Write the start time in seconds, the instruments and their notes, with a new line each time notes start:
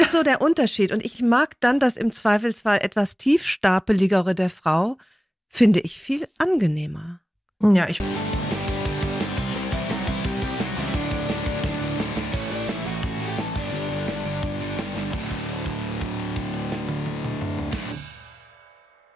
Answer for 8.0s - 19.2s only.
Already playing: overdriven electric guitar G3 G4
8.00 distorted electric guitar G2 D3 G3
8.15 picked electric bass G1, distorted electric guitar G2 D3 G3, overdriven electric guitar A3 A4, crash
8.33 picked electric bass G1, kick
8.50 picked electric bass G1, distorted electric guitar G2 D3 G3, overdriven electric guitar G3 G4, snare, crash
8.66 picked electric bass G1, distorted electric guitar G2 D3 G3, kick
8.85 picked electric bass G1, distorted electric guitar G2 D3 G3, kick, crash
9.02 picked electric bass G1, kick
9.20 picked electric bass G1, distorted electric guitar G2 D3 G3, overdriven electric guitar C4 C5, snare, crash
9.37 picked electric bass C2, distorted electric guitar C3 G3 C4, kick, crash
9.55 picked electric bass C2, distorted electric guitar C3 G3 C4, overdriven electric guitar C4 C5, crash
9.72 picked electric bass C2, overdriven electric guitar E3 E4, kick
9.89 picked electric bass C2, distorted electric guitar C3 G3 C4, overdriven electric guitar F#3 F#4, snare, crash
10.07 picked electric bass C2, distorted electric guitar C3 G3 C4, overdriven electric guitar E3 E4, kick
10.25 picked electric bass C2, distorted electric guitar C3 G3 C4, overdriven electric guitar G3 G4, kick, crash
10.42 picked electric bass C2, overdriven electric guitar G3 G4, kick
10.59 picked electric bass C2, distorted electric guitar C3 G3 C4, overdriven electric guitar F#3 F#4, snare, crash
10.76 picked electric bass C#2, distorted electric guitar C3 G3 C4, overdriven electric guitar E3 E4
10.93 picked electric bass D1, distorted electric guitar D2 A2 D3, overdriven electric guitar D4 D5, kick, crash
11.11 picked electric bass D1, kick
11.28 picked electric bass D1, distorted electric guitar D2 A2 D3, snare, crash
11.45 picked electric bass D1, distorted electric guitar D2 A2 D3, kick
11.63 picked electric bass D1, distorted electric guitar D2 A2 D3, kick, snare
11.81 picked electric bass D1
11.97 picked electric bass D1, distorted electric guitar D2 A2 D3, snare
12.16 picked electric bass D1, distorted electric guitar D2 A2 D3, snare
12.33 picked electric bass A1, distorted electric guitar A2 E3 A3, overdriven electric guitar C#4 C#5, kick, crash
12.51 picked electric bass A1, distorted electric guitar A2 E3 A3, overdriven electric guitar D4 D5
12.68 picked electric bass A1, distorted electric guitar A2 E3 A3, overdriven electric guitar E4 E5, snare, open hi-hat
12.85 picked electric bass A1, distorted electric guitar A2 E3 A3, overdriven electric guitar F#4 F#5
13.03 picked electric bass A1, distorted electric guitar A2 E3 A3, kick, open hi-hat
13.21 distorted electric guitar A2 E3 A3
13.27 overdriven electric guitar G4 G5
13.38 picked electric bass A1, distorted electric guitar A2 E3 A3, overdriven electric guitar A4 A5, snare, open hi-hat
13.55 picked electric bass G1, distorted electric guitar G2 D3 G3, overdriven electric guitar D4 D5, kick
13.72 picked electric bass G1, distorted electric guitar G2 D3 G3, open hi-hat
13.90 picked electric bass G1, distorted electric guitar G2 D3 G3
14.07 picked electric bass G1, distorted electric guitar G2 D3 G3, snare, open hi-hat
14.24 picked electric bass G1, distorted electric guitar G2 D3 G3
14.43 picked electric bass G1, distorted electric guitar G2 D3 G3, kick, open hi-hat
14.61 distorted electric guitar G2 D3 G3
14.77 picked electric bass G1, distorted electric guitar G2 D3 G3, snare, open hi-hat
14.95 picked electric bass G1, distorted electric guitar G2 D3 G3, snare
15.12 picked electric bass D1, distorted electric guitar D2 A2, kick, crash
15.16 distorted electric guitar D3
15.31 kick, crash
15.49 crash
15.66 kick, crash
15.84 crash
16.01 kick, crash
16.19 crash
16.36 kick, crash
16.53 crash
16.72 snare
16.89 high tom
17.06 high tom
17.24 mid tom
17.41 mid tom
17.59 floor tom
17.71 picked electric bass D1, distorted electric guitar D2 A2 D3, kick, snare, crash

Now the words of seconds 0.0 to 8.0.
ist so der Unterschied. Und ich mag dann das im Zweifelsfall etwas tiefstapeligere der Frau, finde ich viel angenehmer. Ja, ich